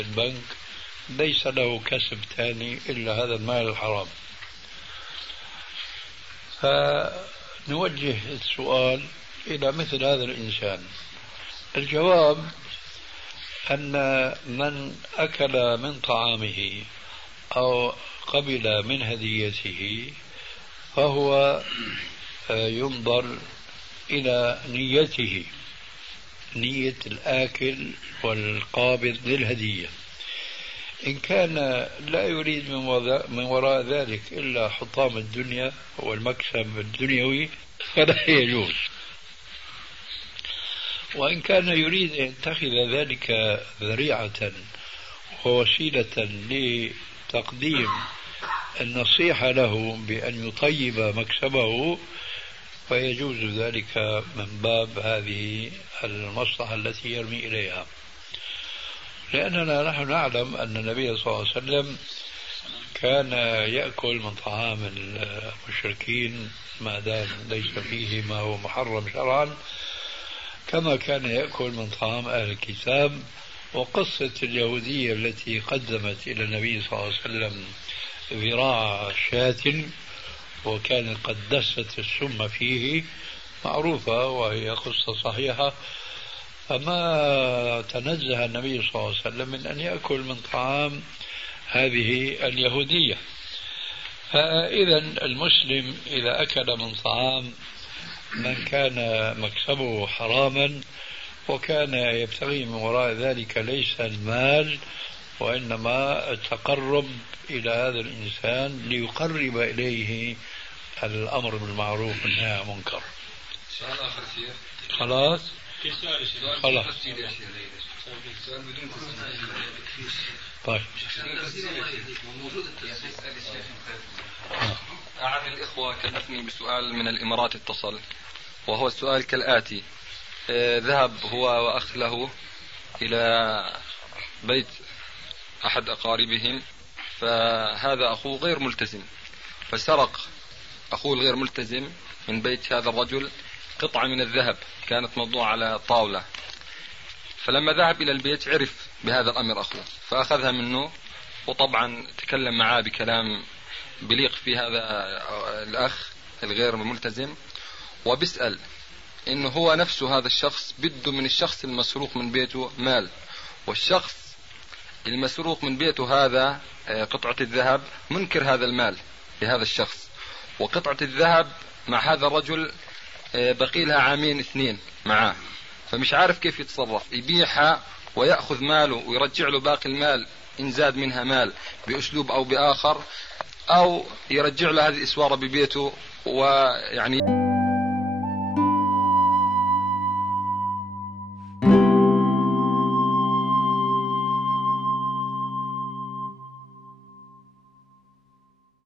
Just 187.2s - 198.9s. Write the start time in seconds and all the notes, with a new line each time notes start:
Already playing: G2 D4
187.26 B3 G5
188.23 A5
188.56 D4 B5
191.62 C3 G3 C6
191.69 B3 E4
191.73 G4